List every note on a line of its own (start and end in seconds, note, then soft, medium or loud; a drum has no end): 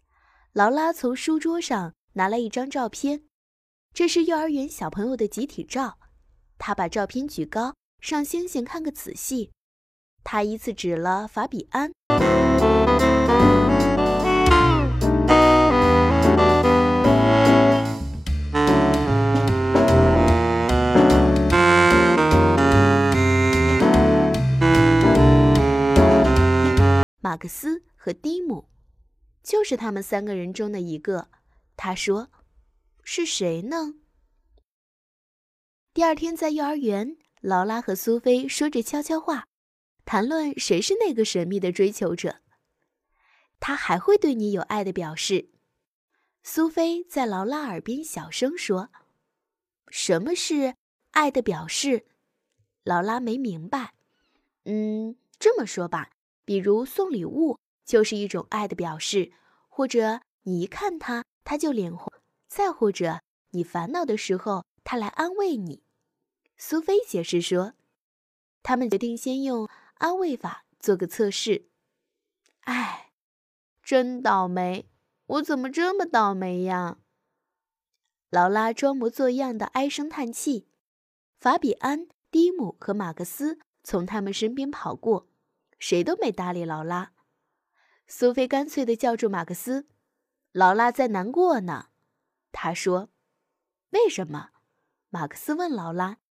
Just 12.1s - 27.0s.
12.18 13.35 D2 medium
12.18 12.57 A2 medium
12.18 13.32 F#3 soft
12.18 12.57 C4 medium
12.18 13.32 C4 soft
12.18 13.32 E4 medium
12.18 13.32 B4 soft
12.18 kick soft
12.18 open hi-hat soft
12.58 12.83 F#2 medium
12.58 12.84 A3 medium
12.58 closed hi-hat soft
12.86 12.98 G2 medium
12.86 12.99 B3 medium
12.99 13.25 A2 medium
12.99 13.24 C4 medium
12.99 closed hi-hat soft
13.26 13.68 G2 medium
13.26 13.70 B3 medium
13.26 open hi-hat soft
13.39 14.57 G1 medium
13.39 14.53 F#3 medium
13.39 14.53 A3 medium
13.39 14.53 B3 medium
13.39 14.54 D4 medium
13.39 kick soft
13.39 open hi-hat soft
13.67 13.94 A2 medium
13.67 13.95 C#4 medium
13.80 closed hi-hat medium
13.96 14.24 B2 medium
13.96 14.26 D4 medium
14.06 open hi-hat soft
14.20 14.48 D3 medium
14.20 open hi-hat soft
14.24 14.49 F#4 medium
14.46 kick medium
14.46 ride medium
14.51 14.87 D3 medium
14.51 14.87 F4 medium
14.61 15.78 B1 medium
15.01 15.25 G3 medium
15.01 15.26 A3 soft
15.01 15.26 D4 soft
15.01 15.26 D#4 medium
15.01 closed hi-hat soft
15.28 15.70 B2 medium
15.28 15.72 D#4 loud
15.28 open hi-hat soft
15.41 open hi-hat soft
15.69 16.11 G2 medium
15.69 16.12 B3 loud
15.82 17.00 E2 medium
15.82 kick soft
15.82 open hi-hat soft
16.10 16.36 A2 medium
16.10 16.37 C#4 medium
16.22 16.48 G3 medium
16.22 16.48 A3 medium
16.22 16.48 D4 medium
16.22 16.48 F#4 medium
16.22 closed hi-hat soft
16.37 16.62 B2 medium
16.37 16.62 D4 medium
16.49 open hi-hat soft
16.63 17.01 G2 medium
16.63 17.01 B3 medium
16.63 open hi-hat soft
17.04 17.95 A1 medium
17.04 18.08 A2 medium
17.04 17.28 G3 medium
17.04 17.28 B3 medium
17.04 17.28 C#4 medium
17.04 18.09 C#4 medium
17.04 17.29 E4 medium
17.04 kick soft
17.04 open hi-hat soft
17.45 17.69 G3 medium
17.45 17.69 B3 medium
17.45 17.70 C#4 medium
17.45 17.70 E4 medium
17.45 closed hi-hat medium
17.72 open hi-hat soft
17.85 open hi-hat soft
18.00 18.12 C#2 soft
18.13 18.26 D#2 medium
18.26 18.66 D2 medium
18.26 kick soft
18.26 ride soft
18.54 19.08 D3 medium
18.67 19.06 C#2 medium
18.67 18.91 F#3 medium
18.67 18.91 A3 soft
18.67 18.92 C#4 soft
18.67 18.92 E4 medium
18.67 kick soft
18.67 hi-hat pedal medium
18.67 ride medium
18.94 ride medium
19.06 19.47 A1 medium
19.06 19.50 C#3 medium
19.06 kick soft
19.34 snare soft
19.47 19.87 F#1 medium
19.47 20.18 C3 medium
19.47 kick soft
19.47 ride soft
19.74 20.26 G3 medium
19.74 20.26 A#3 medium
19.74 20.27 E4 medium
19.74 20.26 C#5 medium
19.74 snare medium
19.88 20.28 E1 medium
19.88 kick soft
19.88 hi-hat pedal soft
19.88 ride medium
20.16 20.71 A#2 medium
20.28 20.68 E2 medium
20.28 ride soft
20.69 21.09 D2 medium
20.69 21.37 B2 medium
20.69 kick soft
20.69 ride medium
20.95 21.47 F#3 medium
20.95 21.47 A3 medium
20.95 21.48 C#4 medium
20.95 21.48 D4 medium
20.95 snare soft
21.10 21.49 C#2 medium
21.10 kick soft
21.10 hi-hat pedal medium
21.10 ride medium
21.36 ride soft
21.50 21.90 F#2 medium
21.50 22.14 F3 loud
21.50 kick soft
21.50 ride medium
21.90 22.30 D#2 medium
21.90 22.15 G3 soft
21.90 22.15 A#3 soft
21.90 22.15 C#4 soft
21.90 22.15 F4 medium
21.90 kick soft
21.90 ride medium
22.17 22.55 D#3 medium
22.31 22.71 F2 medium
22.31 22.93 G3 soft
22.31 22.93 A#3 soft
22.31 22.94 C#4 soft
22.31 22.94 F4 medium
22.31 kick soft
22.31 hi-hat pedal medium
22.31 ride medium
22.57 23.16 C#3 medium
22.57 ride soft
22.72 23.11 G2 medium
22.72 kick soft
22.72 ride soft
23.12 23.52 F#2 medium
23.12 23.82 C3 medium
23.12 kick soft
23.12 ride medium
23.53 23.78 E2 medium
23.53 kick soft
23.53 hi-hat pedal soft
23.53 ride medium
23.68 snare soft
23.80 24.35 D3 medium
23.80 24.32 F#3 medium
23.80 24.32 A3 medium
23.80 24.33 B3 medium
23.80 24.33 E4 medium
23.80 muted upright bass stroke soft
23.80 snare soft
23.80 ride soft
23.94 24.33 D2 medium
23.94 kick soft
23.94 ride medium
24.34 24.74 C2 medium
24.34 kick soft
24.34 ride medium
24.61 25.18 E3 medium
24.74 25.14 A#1 medium
24.74 kick soft
24.74 hi-hat pedal medium
24.74 ride medium
25.01 25.54 G3 medium
25.01 25.54 A#3 medium
25.01 25.54 D4 medium
25.01 25.54 E4 medium
25.01 ride soft
25.15 25.55 C2 medium
25.15 25.60 D3 medium
25.15 kick soft
25.15 ride soft
25.55 25.95 D2 medium
25.55 26.24 C#3 medium
25.55 kick soft
25.55 ride medium
25.96 26.09 E2 medium
25.96 26.20 F#3 medium
25.96 26.21 A3 medium
25.96 26.21 C#4 medium
25.96 26.21 E4 medium
25.96 kick soft
25.96 hi-hat pedal soft
25.96 ride medium
26.09 26.22 D2 soft
26.09 snare soft
26.22 26.35 C#2 medium
26.22 26.81 C3 medium
26.22 snare soft
26.36 26.76 F2 medium
26.36 kick soft
26.36 ride medium
26.64 snare soft
26.77 27.02 F#2 medium
26.77 27.03 C#3 medium
26.77 kick soft
26.77 ride medium